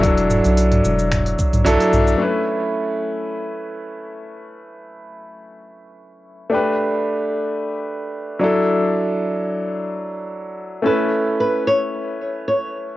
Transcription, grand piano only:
X:1
M:4/4
L:1/8
Q:1/4=111
K:Bm
V:1 name="Grand piano"
[F,DEA]4- [F,DEA] z [F,DEA]2 | [A,CEB]8- | [A,CEB]8 | [A,DGB]6- [A,DGB] [F,DEA]- |
[F,DEA]8 | [A,CEB]8 |]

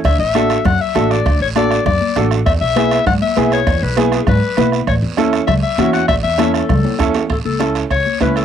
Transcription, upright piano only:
X:1
M:4/4
L:1/8
Q:1/4=198
K:A
V:1 name="Upright piano"
z2 [DFA] z3 [DFA] z | z2 [DFA] z3 [DFA] z | z2 [B,EG] z3 [B,EG] z | z2 [B,EG] z3 [B,EB] z |
z2 [CEA] z3 [CEF] z | z2 [CEA] z3 [CEA] z | z2 [CEA] z3 [CEB] z |]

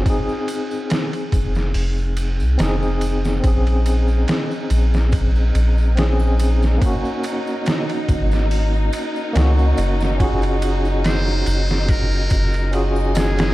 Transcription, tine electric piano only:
X:1
M:4/4
L:1/8
Q:"Swing 16ths" 1/4=71
K:Bbm
V:1 name="Tine electric piano"
[CEA]6 [CEA]2 | [CDA]6 [CDA]2 | [B,DG]6 [B,DG]2 | [DFGA]6 [DFGA]2 |]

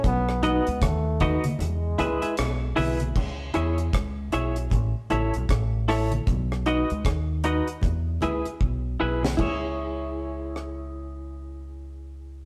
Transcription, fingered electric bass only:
X:1
M:4/4
L:1/16
Q:"Swing 16ths" 1/4=77
K:C#m
V:1 name="Fingered electric bass" clef=bass
B,,,3 C,, D,,3 z E,,2 C,, z B,,,2 B,,,2 | C,,2 E,,2 C,,2 B,,,2 A,,, z A,,, B,,, A,,,4 | B,,,3 C,, D,,3 z E,,2 C,, z B,,,2 B,,,2 | C,,16 |]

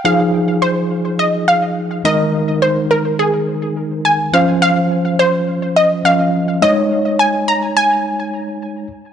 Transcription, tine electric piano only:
X:1
M:4/4
L:1/8
Q:1/4=105
K:Fm
V:1 name="Tine electric piano"
[F,EA]6- [F,EA] [E,A,EB]- | [E,A,EB]6- [E,A,EB] [F,Dc]- | [F,Dc]4- [F,Dc] [F,De]2 [A,Ed]- | [A,Ed]6- [A,Ed] z |]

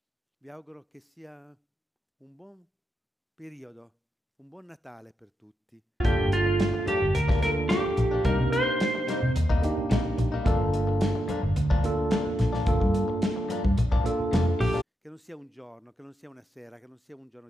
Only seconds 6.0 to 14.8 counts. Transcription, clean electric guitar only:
X:1
M:4/4
L:1/16
Q:1/4=109
K:Gm
V:1 name="Clean electric guitar"
[G,,F,B,D] z4 z [G,,F,B,D] z2 [G,,F,B,D] z2 [G,,F,B,D] z2 [F,B,D] | [C,G,B,E] z4 z [C,G,B,E] z2 [C,G,B,E] z2 [C,G,B,E] z2 [G,B,E] | [G,,F,B,D] z4 z [G,,F,B,D] z2 [G,,F,B,D] z2 [G,,F,B,D] z2 [F,B,D] | z6 [G,,F,B,D] z2 [G,,F,B,D] z2 [G,,F,B,D] z2 [F,B,D] |]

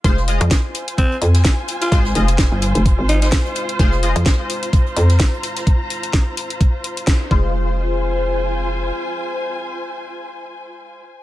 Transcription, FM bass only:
X:1
M:4/4
L:1/16
Q:"Swing 16ths" 1/4=128
K:Fm
V:1 name="FM bass" clef=bass
F,,,3 z6 z F,,2 z4 | z2 F,,,3 z2 F,,,2 A,,,3 z4 | F,,,3 z6 z F,,2 z4 | z12 z2 F,,,2- |
F,,,12 z4 | z16 |]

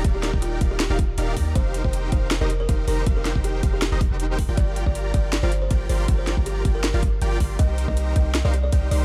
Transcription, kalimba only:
X:1
M:4/4
L:1/16
Q:"Swing 16ths" 1/4=159
K:Gphr
V:1 name="Kalimba"
z G2 z F2 z G8 z | c2 z c2 z c2 z B z B2 z B2 | z B2 z G2 z G8 z | d2 z d2 z d2 z c z c2 z c2 |
z c2 z G2 z B8 z | e2 z e2 z e2 z d z d2 z d2 |]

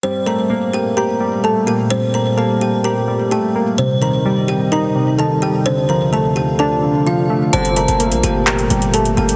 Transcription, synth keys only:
X:1
M:4/4
L:1/8
Q:1/4=128
K:Gm
V:1 name="Synth keys"
G, A, B,2 G G, A, B, | G,2 B,2 G G, A, B, | C, E, G,2 E C, E, G, | D, F, A,2 D D, F, A, |
G, A, B,2 G G, A, B, |]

